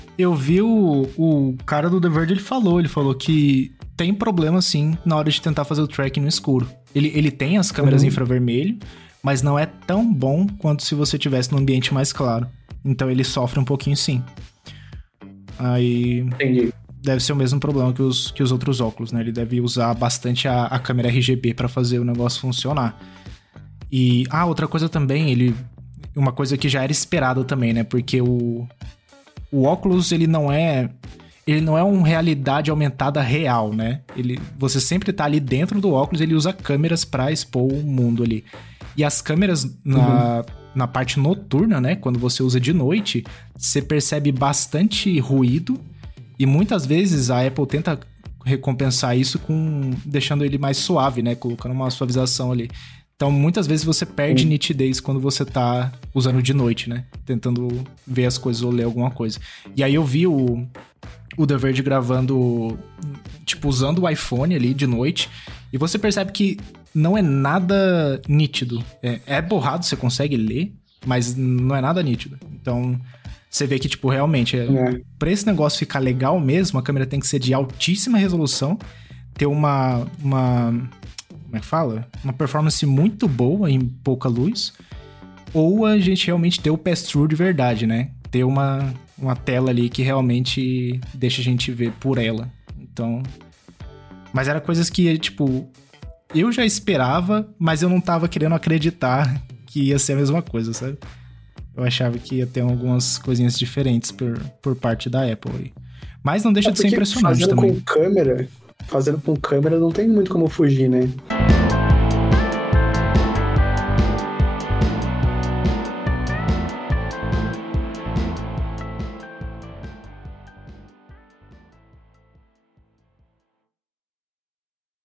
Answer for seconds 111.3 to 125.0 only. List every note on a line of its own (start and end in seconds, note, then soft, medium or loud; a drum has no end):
111.30 111.48 A2 medium
111.30 111.48 E3 medium
111.30 111.49 A3 soft
111.30 111.49 C4 medium
111.30 111.50 E4 medium
111.30 111.49 E5 medium
111.40 111.48 A1 medium
111.48 111.66 E2 medium
111.48 111.89 A2 medium
111.48 111.89 E3 medium
111.48 111.71 A3 medium
111.48 111.70 C4 medium
111.48 111.69 E4 medium
111.48 111.69 D5 medium
111.48 kick loud
111.48 snare loud
111.69 112.37 A1 medium
111.69 111.90 A3 medium
111.69 111.91 C4 medium
111.69 111.92 E4 medium
111.69 111.91 C5 medium
111.69 closed hi-hat medium
111.90 112.52 A2 medium
111.90 112.30 E3 medium
111.90 112.31 A3 medium
111.90 112.32 C4 medium
111.90 112.33 E4 medium
111.90 kick loud
112.11 closed hi-hat medium
112.32 113.14 E3 medium
112.32 112.95 A3 medium
112.32 112.94 C4 medium
112.32 112.92 E4 medium
112.32 112.52 A4 medium
112.32 112.53 D5 medium
112.32 kick medium
112.32 snare medium
112.52 112.72 A4 medium
112.52 112.73 D5 medium
112.52 closed hi-hat medium
112.73 112.90 A1 medium
112.73 112.92 A4 medium
112.73 112.92 C5 medium
112.73 kick medium
112.93 113.03 A1 medium
112.93 113.15 A3 medium
112.93 113.15 C4 medium
112.93 113.15 E4 medium
112.93 113.13 A4 medium
112.93 113.14 C5 medium
112.93 closed hi-hat medium
113.04 113.13 F#1 medium
113.14 113.23 F#1 medium
113.14 113.34 A2 medium
113.14 113.34 E3 medium
113.14 113.35 A3 medium
113.14 113.34 C4 medium
113.14 113.35 C4 medium
113.14 113.35 E4 medium
113.14 113.35 A4 medium
113.14 kick medium
113.14 snare loud
113.35 113.78 G1 medium
113.35 113.55 G2 medium
113.35 113.55 D3 medium
113.35 113.56 G3 medium
113.35 113.57 B3 medium
113.35 113.58 D4 medium
113.35 113.55 E4 medium
113.35 113.56 A4 medium
113.35 closed hi-hat medium
113.56 114.19 G2 medium
113.56 113.97 D3 medium
113.56 113.98 G3 medium
113.56 114.00 B3 medium
113.56 114.00 D4 medium
113.56 114.79 G4 medium
113.56 kick loud
113.77 closed hi-hat medium
113.88 113.97 G1 medium
113.98 114.15 G1 medium
113.98 114.82 D3 medium
113.98 114.62 G3 medium
113.98 114.61 B3 medium
113.98 114.60 D4 medium
113.98 kick loud
113.98 snare loud
114.18 closed hi-hat medium
114.40 kick medium
114.60 114.83 G3 soft
114.60 114.83 B3 medium
114.60 114.84 D4 medium
114.60 closed hi-hat medium
114.70 114.79 G1 medium
114.81 114.99 A1 medium
114.81 115.02 G2 medium
114.81 115.02 D3 medium
114.81 115.02 G3 medium
114.81 115.03 B3 medium
114.81 115.01 D4 medium
114.81 kick medium
114.81 snare medium
115.02 115.70 B1 medium
115.02 115.23 F#3 medium
115.02 115.24 B3 medium
115.02 115.25 D4 medium
115.02 closed hi-hat medium
115.06 115.22 B2 medium
115.23 115.63 B2 medium
115.23 115.65 F#3 medium
115.23 115.65 B3 medium
115.23 115.66 D4 medium
115.23 kick medium
115.43 closed hi-hat medium
115.65 116.47 B2 medium
115.65 116.30 F#3 medium
115.65 116.28 B3 medium
115.65 116.27 D4 medium
115.65 kick medium
115.65 snare medium
115.85 closed hi-hat medium
116.07 116.24 B1 medium
116.07 116.27 D5 medium
116.07 kick medium
116.27 116.36 B1 medium
116.27 116.47 F#3 soft
116.27 116.49 B3 medium
116.27 116.49 D4 medium
116.27 116.90 E5 medium
116.27 closed hi-hat medium
116.38 116.47 A1 medium
116.48 116.65 E2 medium
116.48 116.89 B2 medium
116.48 116.70 F#3 medium
116.48 116.69 B3 medium
116.48 116.67 D4 medium
116.48 kick medium
116.48 snare medium
116.68 116.90 F#3 medium
116.68 116.89 B3 medium
116.68 116.89 D4 medium
116.68 closed hi-hat medium
116.90 117.07 A1 medium
116.90 118.15 A2 medium
116.90 117.33 E3 medium
116.90 117.34 A3 medium
116.90 117.34 C4 medium
116.90 117.36 E4 medium
116.90 117.12 D5 medium
116.90 kick loud
117.11 117.31 C5 medium
117.11 closed hi-hat medium
117.23 117.31 A1 medium
117.32 117.50 A1 medium
117.32 118.15 E3 medium
117.32 117.97 A3 medium
117.32 117.96 C4 medium
117.32 117.94 E4 medium
117.32 117.53 C5 medium
117.32 kick medium
117.32 snare medium
117.54 closed hi-hat medium
117.74 kick medium
117.95 118.16 A3 medium
117.95 118.16 C4 medium
117.95 118.17 E4 medium
117.95 closed hi-hat medium
118.06 118.14 A1 medium
118.15 118.33 E2 medium
118.15 118.57 A2 medium
118.15 118.58 E3 medium
118.15 118.38 A3 medium
118.15 118.37 C4 medium
118.15 118.35 E4 medium
118.15 kick medium
118.15 snare medium
118.36 119.05 A1 medium
118.36 118.58 A3 medium
118.36 118.59 C4 medium
118.36 118.60 E4 medium
118.36 closed hi-hat medium
118.58 119.21 A2 medium
118.58 118.99 E3 medium
118.58 119.01 A3 medium
118.58 119.01 C4 medium
118.58 119.02 E4 medium
118.58 kick loud
118.78 119.21 E5 medium
118.78 closed hi-hat medium
119.00 119.83 E3 medium
119.00 119.64 A3 medium
119.00 119.63 C4 medium
119.00 119.61 E4 medium
119.00 kick medium
119.00 snare medium
119.20 119.62 G5 medium
119.20 closed hi-hat medium
119.41 119.58 A1 medium
119.41 kick medium
119.62 119.71 A1 medium
119.62 119.83 A3 soft
119.62 119.84 C4 medium
119.62 119.85 E4 medium
119.62 119.83 D5 medium
119.62 closed hi-hat medium
119.73 119.82 F#1 medium
119.83 119.92 F#1 medium
119.83 120.03 A2 medium
119.83 120.04 E3 medium
119.83 120.04 A3 medium
119.83 120.04 C4 medium
119.83 120.04 E4 medium
119.83 120.27 G5 medium
119.83 kick medium
119.83 snare medium
120.04 120.47 G1 medium
120.04 120.23 G2 medium
120.04 120.24 D3 medium
120.04 120.25 G3 medium
120.04 120.26 B3 medium
120.04 120.26 D4 medium
120.04 closed hi-hat medium
120.25 120.88 G2 medium
120.25 120.65 D3 medium
120.25 120.67 G3 medium
120.25 120.67 B3 medium
120.25 120.68 D4 medium
120.25 120.47 E5 medium
120.25 kick loud
120.47 120.88 G5 medium
120.47 closed hi-hat medium
120.57 120.65 G1 medium
120.66 120.84 G1 medium
120.66 121.51 D3 medium
120.66 121.31 G3 medium
120.66 121.30 B3 medium
120.66 121.29 D4 medium
120.66 kick medium
120.66 snare medium
120.88 closed hi-hat medium
121.09 121.51 A4 medium
121.09 kick medium
121.30 121.52 G3 soft
121.30 121.53 B3 soft
121.30 121.53 D4 medium
121.30 closed hi-hat medium
121.42 121.50 G1 medium
121.51 121.68 E2 medium
121.51 121.71 G2 medium
121.51 121.72 D3 medium
121.51 121.72 G3 medium
121.51 121.72 B3 medium
121.51 121.72 D4 medium
121.51 121.72 D5 medium
121.51 kick medium
121.51 snare medium
121.72 122.40 A1 medium
121.72 121.92 A2 medium
121.72 121.93 E3 medium
121.72 121.94 A3 medium
121.72 121.95 C4 medium
121.72 121.95 E4 medium
121.72 122.13 E5 medium
121.72 closed hi-hat medium
121.93 122.56 A2 medium
121.93 122.33 E3 medium
121.93 122.34 A3 medium
121.93 122.36 C4 medium
121.93 122.36 E4 medium
121.93 kick medium
122.14 122.96 E5 medium
122.14 closed hi-hat medium
122.35 123.19 E3 medium
122.35 123.00 A3 medium
122.35 122.99 C4 medium
122.35 122.98 E4 medium
122.35 kick medium
122.55 closed hi-hat medium
122.77 122.94 A1 medium
122.77 kick medium
122.98 123.07 A1 medium
122.98 123.20 A3 soft
122.98 123.20 C4 medium
122.98 123.21 E4 medium
122.98 closed hi-hat medium
123.08 123.17 F#1 medium
123.19 123.36 A1 medium
123.19 123.60 A2 medium
123.19 123.60 E3 medium
123.19 123.41 A3 medium
123.19 123.40 C4 medium
123.19 123.39 E4 medium
123.19 kick medium
123.40 123.61 A3 soft
123.40 123.61 C4 medium
123.40 123.60 E4 medium
123.40 closed hi-hat medium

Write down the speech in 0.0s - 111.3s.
Eu vi o, o cara do The Verge, ele falou, ele falou que tem problema sim na hora de tentar fazer o tracking no escuro. Ele, ele tem as câmeras Uhum. infravermelho, mas não é tão bom quanto se você tivesse num ambiente mais claro. Então ele sofre um pouquinho sim. Aí Entendi. deve ser o mesmo problema que os, que os outros óculos, né? Ele deve usar bastante a, a câmera RGB para fazer o negócio funcionar. E, ah, outra coisa também, ele. Uma coisa que já era esperado também, né? Porque o, o óculos, ele não é. Ele não é uma realidade aumentada real, né? Ele, você sempre tá ali dentro do óculos, ele usa câmeras pra expor o mundo ali. E as câmeras na, na parte noturna, né? Quando você usa de noite, você percebe bastante ruído. E muitas vezes a Apple tenta recompensar isso com deixando ele mais suave, né? Colocando uma suavização ali. Então, muitas vezes você perde nitidez quando você tá usando de noite, né? Tentando ver as coisas ou ler alguma coisa. E aí eu vi o, o The Verge gravando, tipo, usando o iPhone ali de noite. E você percebe que não é nada nítido. É, é borrado, você consegue ler, mas não é nada nítido. Então, você vê que, tipo, realmente, é, É. pra esse negócio ficar legal mesmo, a câmera tem que ser de altíssima resolução, ter uma. uma como é que fala? Uma performance muito boa em pouca luz. Ou a gente realmente ter o pass-through de verdade, né? Ter uma, uma tela ali que realmente deixa a gente ver por ela. Então. Mas era coisas que, tipo, eu já esperava, mas eu não tava querendo acreditar que ia ser a mesma coisa, sabe? Eu achava que ia ter algumas coisinhas diferentes por, por parte da Apple aí. Mas não deixa É de ser impressionante fazendo também. com câmera, fazendo com câmera não tem muito como fugir, né?